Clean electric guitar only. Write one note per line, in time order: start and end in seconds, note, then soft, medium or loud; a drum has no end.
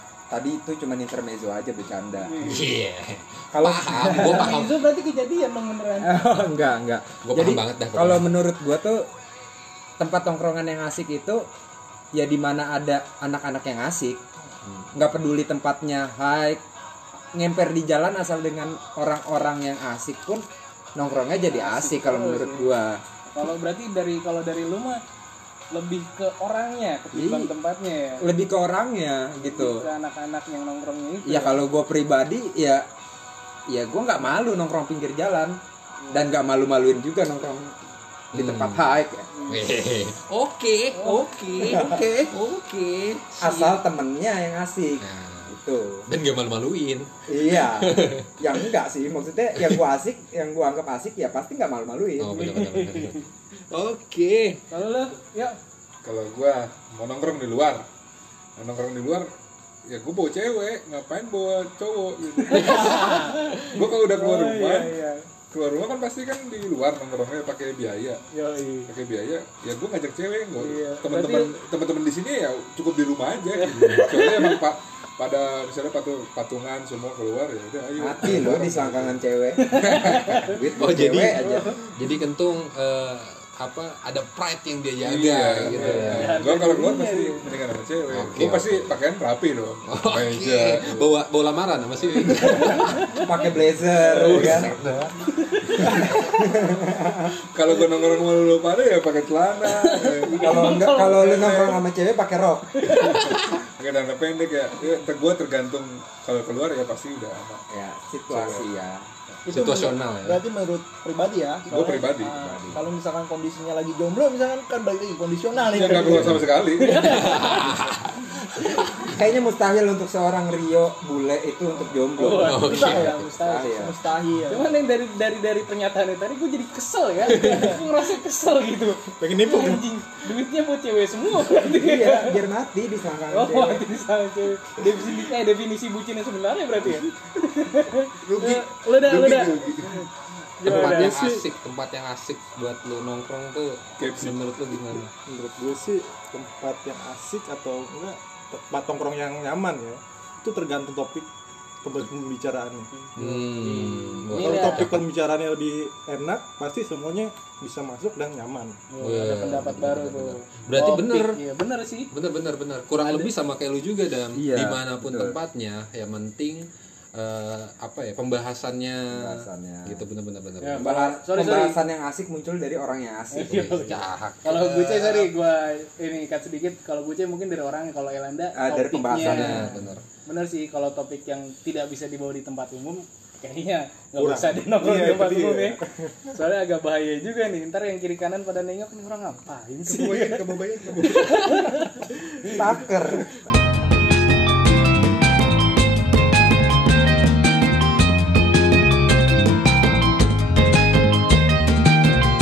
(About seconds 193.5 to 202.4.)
193.54 193.70 D#5 medium
193.93 194.08 D#5 medium
194.10 194.26 G#5 medium
194.29 194.45 D#5 medium
194.47 194.62 D6 medium
194.66 194.82 C5 medium
194.84 195.00 E5 medium
195.22 195.37 G5 medium
195.40 195.56 C5 medium
195.59 195.74 C6 medium
195.77 195.93 C5 medium
196.16 196.31 C5 medium
196.33 196.48 G#5 medium
196.51 196.67 C5 medium
196.70 196.85 C6 medium
196.90 197.04 C5 medium
197.06 197.22 D#5 medium
197.44 197.59 G5 medium
197.62 197.77 C5 medium
197.81 197.96 C6 medium
198.00 198.15 D#5 loud
198.35 198.50 D#5 medium
198.54 198.69 G#5 medium
198.72 198.88 D#5 medium
198.91 199.06 D6 medium
199.09 199.24 C5 medium
199.28 199.43 C5 medium
199.66 199.81 G5 medium
199.83 199.98 C5 medium
200.02 200.17 C6 medium
200.19 muted clean electric guitar stroke medium
200.57 200.72 C5 medium
200.75 200.91 G#5 medium
200.93 201.09 C5 medium
201.12 201.28 C6 medium
201.31 201.46 C5 medium
201.49 201.64 D#5 medium
201.86 202.01 G5 medium
202.04 202.19 C5 medium
202.22 202.37 C6 medium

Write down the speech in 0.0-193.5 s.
tadi itu cuma intermezzo aja bercanda Iya. kalau Paham, gua paham. itu berarti kejadian dong beneran Oh, enggak enggak Gua jadi paham banget dah pokoknya. kalau menurut gua tuh tempat tongkrongan yang asik itu ya di mana ada anak-anak yang asik nggak peduli tempatnya high ngemper di jalan asal dengan orang-orang yang asik pun nongkrongnya jadi asik kalau menurut gua kalau berarti dari kalau dari lu mah lebih ke orangnya ketimbang Iya. tempatnya ya lebih ke orangnya gitu ke anak-anak yang nongkrongnya itu ya kalau gua pribadi ya ya gua nggak malu nongkrong pinggir jalan dan nggak malu-maluin juga nongkrong di Hmm. tempat high ya. Oke, oke, oke, oke. Asal temennya yang asik. Nah, Itu. dan gak malu-maluin. Iya. yang enggak sih, maksudnya yang gua asik, yang gua anggap asik ya pasti nggak malu-maluin. Oh. Oke. kalau lu ya kalau gua mau nongkrong di luar mau nongkrong di luar ya gua bawa cewek ngapain bawa cowok gitu gua kalau udah keluar Oh, rumah iya, iya. keluar rumah kan pasti kan di luar nongkrongnya pakai biaya pakai biaya ya gua ngajak cewek gua Iya, teman-teman teman-teman di sini ya cukup di rumah aja gitu. soalnya emang pak pada misalnya patu, patungan semua keluar ya udah ayo. Mati lo di selangkangan cewek. Duit Oh buat jadi cewek aja. jadi kentung eh, apa ada pride yang dia jaga Iya, gitu ya. iya. Gua kalau keluar pasti mendingan sama cewek. Oke, Gua pasti pakaian rapi dong. Meja. Oke, bawa bawa lamaran apa sih? pakai blazer ya kan Kalau gua nongkrong sama lu pada ya pakai celana, kalau enggak kalau lu nongkrong sama cewek pakai rok pakai celana pendek ya. Ya gua tergantung kalau keluar ya pasti udah aman. ya situasi ya Itu Situasional menurut- ya. Berarti menurut pribadi ya. Soalnya, pribadi. ah, Kalau misalkan kondisinya lagi jomblo misalkan kan balik lagi kondisional nih. Ya nggak keluar sama sekali. kayaknya mustahil untuk seorang Rio bule itu untuk jomblo Wah, Oke. mustahil, mustahil, Mustahil. mustahil. Cuman yang dari dari dari pernyataannya tadi gue jadi kesel ya. gue ngerasa kesel gitu. pengen nipu kan Anjing, duitnya buat cewek semua berarti. iya biar mati di selangkangan Oh, cewek mati sama cewek. Definisi eh definisi bucin yang sebenarnya berarti ya. Rugi. Lu dah, lu dah. tempat yang asik, tempat yang asik buat lu nongkrong tuh KFC. menurut lu gimana? menurut gue sih tempat yang asik atau enggak tempat tongkrong yang nyaman ya itu tergantung topik pembicaraannya Hmm. Kalau ada- topik pembicaraannya lebih enak pasti semuanya bisa masuk dan nyaman Oh, ada pendapat baru tuh. Berarti Topik, bener. Iya, bener sih. Bener bener bener. Kurang lebih sama kayak lu juga dam. Iya, Di mana pun betul. tempatnya, ya penting eh, apa ya pembahasannya. Pembahasannya. Gitu bener bener. Ya, Bahas- sorry, sorry. pembahasan yang asik muncul dari orang yang asik Cahak. Kalau Guce sorry gue ini cut sedikit. Kalau Guce mungkin dari orang kalau Elanda Ah, dari pembahasannya. Bener. bener sih kalau topik yang tidak bisa dibawa di tempat umum kayaknya nggak usah di nongkrong Iya, di tempat dia. umum ya soalnya agak bahaya juga nih ntar yang kiri kanan pada nengok nih orang ngapain sih taker